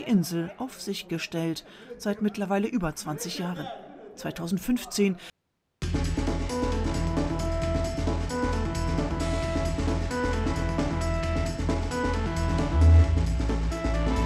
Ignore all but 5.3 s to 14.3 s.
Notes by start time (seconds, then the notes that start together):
5.82 E1, kick, ride, tambourine
5.94 snare, tambourine, high conga
6.04 ride, tambourine, high conga
6.17 E1, snare, tambourine
6.27 E3, snare, ride, tambourine
6.39 snare, tambourine
6.49 B3, ride, tambourine
6.62 E1, snare, tambourine
6.72 A3, ride, tambourine
6.84 E3, snare, tambourine, high conga
6.94 E1, snare, ride, tambourine
7.07 kick, tambourine
7.17 D3, snare, ride, tambourine
7.29 E1 E3, kick, tambourine
7.39 E4, kick, ride, tambourine
7.52 tambourine
7.62 E1, kick, ride, tambourine
7.74 snare, tambourine, high conga
7.84 kick, ride, tambourine
7.97 E1, snare, tambourine
8.07 E3, snare, ride, tambourine
8.20 snare, tambourine
8.29 B3, ride, tambourine
8.42 E1, snare, tambourine
8.52 A3, ride, tambourine
8.65 E3, kick, tambourine
8.75 E1, ride, tambourine
8.87 snare, tambourine, high conga
8.98 D3, snare, ride, tambourine
9.10 E1 E3, kick, tambourine, high conga
9.20 E4, snare, open hi-hat, tambourine
9.32 snare, tambourine
9.43 E1, kick, ride, tambourine
9.55 snare, tambourine, high conga
9.65 ride, tambourine, high conga
9.78 E1, snare, tambourine
9.87 E3, snare, ride, tambourine
10.01 snare, tambourine
10.11 B3, ride, tambourine
10.23 E1, snare, tambourine
10.33 A3, ride, tambourine
10.45 E3, snare, tambourine, high conga
10.56 E1, snare, ride, tambourine
10.69 kick, tambourine
10.78 D3, snare, ride, tambourine
10.91 E1 E3, kick, tambourine
11.00 E4, kick, ride, tambourine
11.14 tambourine
11.23 E1, kick, ride, tambourine
11.36 snare, tambourine, high conga
11.46 kick, ride, tambourine, high conga
11.58 E1, snare, tambourine
11.69 E3, snare, ride, tambourine
11.81 snare, tambourine
11.91 B3, ride, tambourine
12.03 E1, snare, tambourine
12.13 A3, ride, tambourine
12.26 E3, kick, tambourine
12.36 E1, ride, tambourine
12.48 snare, tambourine, high conga
12.58 D3, snare, ride, tambourine
12.71 E2 E3, kick, tambourine, high conga
12.81 E4, snare, ride, tambourine
12.88 snare, ride
12.94 snare, ride, tambourine
12.98 snare, ride
13.04 A1, kick, ride, tambourine
13.16 snare, tambourine, high conga
13.26 ride, tambourine, high conga
13.39 A1, snare, tambourine
13.49 A3, snare, ride, tambourine
13.62 snare, tambourine
13.71 E4, ride, tambourine
13.84 A1, snare, tambourine
13.94 D4, ride, tambourine
14.06 A3 C4 E4 A4, snare, tambourine, high conga
14.16 A1, snare, ride, tambourine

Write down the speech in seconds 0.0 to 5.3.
die Insel auf sich gestellt, seit mittlerweile über 20 Jahren. 2015